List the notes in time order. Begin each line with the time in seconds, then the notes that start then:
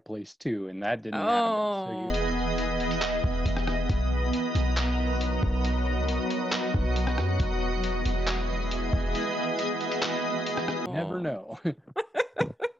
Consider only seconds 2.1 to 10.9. Already playing: E1 E3 B3 G#4 D#5
2.14 closed hi-hat
2.58 closed hi-hat
2.80 closed hi-hat
2.91 closed hi-hat
3.02 clap, closed hi-hat
3.24 E1, kick
3.46 E1, kick, closed hi-hat
3.57 cross-stick
3.67 cross-stick
3.89 B1 F#3 D#4 A#4 B4 A#5, kick, closed hi-hat
4.33 closed hi-hat
4.55 B1, closed hi-hat
4.77 clap, closed hi-hat
5.21 closed hi-hat
5.43 B1, kick
5.65 F#4, closed hi-hat
5.98 C#2
6.08 B1, closed hi-hat
6.30 closed hi-hat
6.52 clap, closed hi-hat
6.74 B1, kick
6.96 closed hi-hat
7.07 cross-stick
7.18 F#2, cross-stick
7.40 E1 E3 G#3 B3 E4 G#4 D#5, kick, closed hi-hat
7.84 closed hi-hat
8.05 E1, closed hi-hat
8.27 clap, closed hi-hat
8.71 closed hi-hat
8.93 E1, kick
9.15 F#4, closed hi-hat
9.59 closed hi-hat
9.81 closed hi-hat
9.92 closed hi-hat
10.02 clap, closed hi-hat
10.46 closed hi-hat
10.57 cross-stick
10.68 cross-stick